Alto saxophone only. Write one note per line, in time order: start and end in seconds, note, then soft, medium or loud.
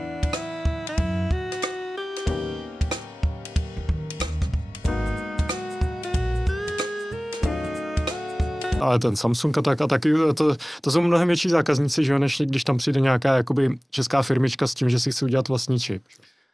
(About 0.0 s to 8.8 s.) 0.00 0.37 D4 medium
0.36 0.88 E4 medium
0.89 1.34 E4 medium
1.32 1.96 F#4 medium
1.97 2.89 G4 medium
4.87 5.47 D#4 medium
5.51 6.00 F#4 medium
6.05 6.44 F#4 loud
6.49 7.15 G#4 loud
7.13 7.48 A#4 loud
7.47 8.12 D#4 medium
8.11 8.63 F#4 medium
8.64 8.80 F#4 loud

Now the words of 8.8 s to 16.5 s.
ale ten Samsung a tak a taky, to, to jsou mnohem větší zákazníci, že jo, než když tam přijde nějaká jakoby česká firmička s tím, že si chce udělat vlastní čip